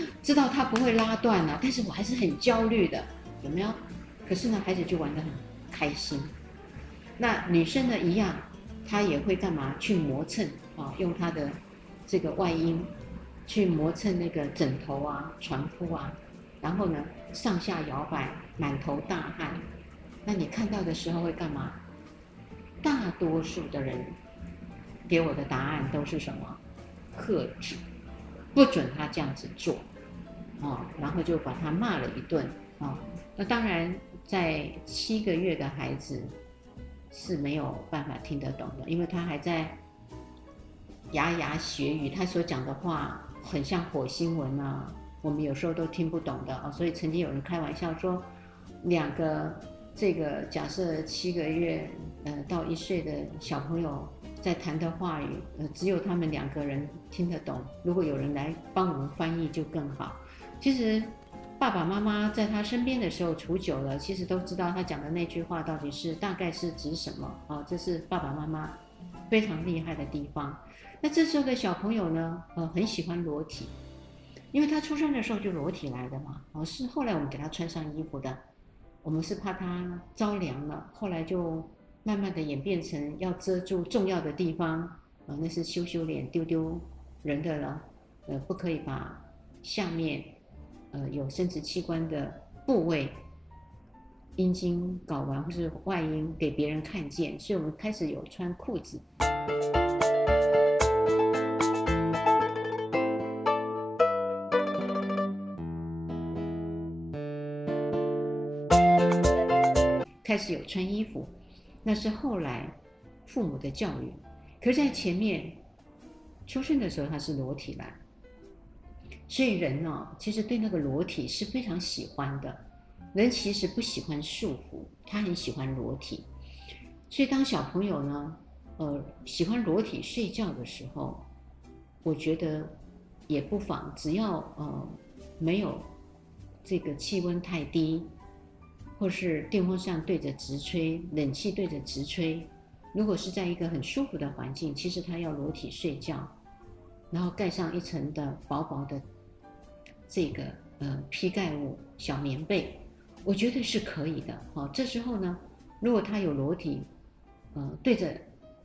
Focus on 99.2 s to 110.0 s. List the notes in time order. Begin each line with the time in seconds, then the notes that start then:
99.20 D3 A4 D5 F5, bombo rim, bombo low, shaker
99.35 bombo rim
99.48 A4 D5 F5
99.60 D5 F5, shaker
99.74 F4 A4 D5 F5, bombo low
99.89 shaker
99.99 A4 D5 E5 F5, bombo rim, shaker
100.14 D5 F5
100.27 A3 A4 D5 F5, bombo low
100.41 shaker
100.52 A4 D5 F5
100.66 D5 F5
100.79 A2 E4 A4 C5 E5 A5, bombo rim, bombo low, shaker
101.06 E4 A4 E5 A5, shaker
101.19 E4 A4 A5, bombo rim
101.33 C4 E4 A4 C5 E5 A5, shaker
101.48 bombo rim
101.59 E4 A4 E5 A5, bombo rim, shaker
101.74 E4 A4 A5, shaker
101.86 E3 E4 A4 C5 E5 A5, bombo low, shaker
102.13 E4 A4 E5 A5, shaker
102.26 E4 A4 A5, shaker
102.40 A2 E4 A4
102.49 A4
102.56 A4
102.64 A4
102.72 A4
102.78 A4
102.93 A3 C4 E4 G4 C5
103.19 A3 C4 E4
103.46 A4 D5
103.99 G2 B4 E5
104.52 G3 B3 D4 B4 D5
104.59 D5
104.67 D5
104.74 G3 D5
104.79 B3 D4 D5
104.88 D5
104.95 D5
105.02 D5
105.09 D5
105.17 D5
105.58 E2
106.09 G#3 B3 E4
106.35 G#3 B3 E4
107.14 D3
107.67 A3 D4 F4
107.92 A3 D4 F4
108.70 F3 A4 C5 F5, bombo low, shaker
108.97 C4 F4 A4 C5 F5, shaker
109.10 C5 F5, bombo rim, shaker
109.23 C4 F4 A4 C5 D5 F5, bombo low, shaker
109.36 E5, bombo rim
109.48 C3 A4 C5 F5, bombo rim
109.62 C5 F5, bombo rim, shaker
109.75 C4 F4 A4 C5 D5 F5, bombo rim, bombo low, shaker
109.90 bombo rim
109.99 A4 C5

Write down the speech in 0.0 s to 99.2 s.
知道他不会拉断了，但是我还是很焦虑的，有没有？可是呢，孩子就玩得很开心。那女生呢，一样，她也会干嘛？去磨蹭啊，用她的这个外阴。”去磨蹭那个枕头啊、床铺啊，然后呢，上下摇摆，满头大汗。那你看到的时候会干嘛？大多数的人给我的答案都是什么？克制，不准他这样子做，啊，然后就把他骂了一顿啊。那当然，在七个月的孩子是没有办法听得懂的，因为他还在牙牙学语，他所讲的话。很像火星文啊，我们有时候都听不懂的啊，所以曾经有人开玩笑说，两个这个假设七个月呃到一岁的小朋友在谈的话语，呃只有他们两个人听得懂，如果有人来帮我们翻译就更好。其实爸爸妈妈在他身边的时候处久了，其实都知道他讲的那句话到底是大概是指什么啊，这是爸爸妈妈。非常厉害的地方。那这时候的小朋友呢，呃，很喜欢裸体，因为他出生的时候就裸体来的嘛。哦，是后来我们给他穿上衣服的。我们是怕他着凉了，后来就慢慢的演变成要遮住重要的地方。呃，那是羞羞脸、丢丢人的了。呃，不可以把下面呃有生殖器官的部位。阴茎、睾丸或是外阴给别人看见，所以我们开始有穿裤子，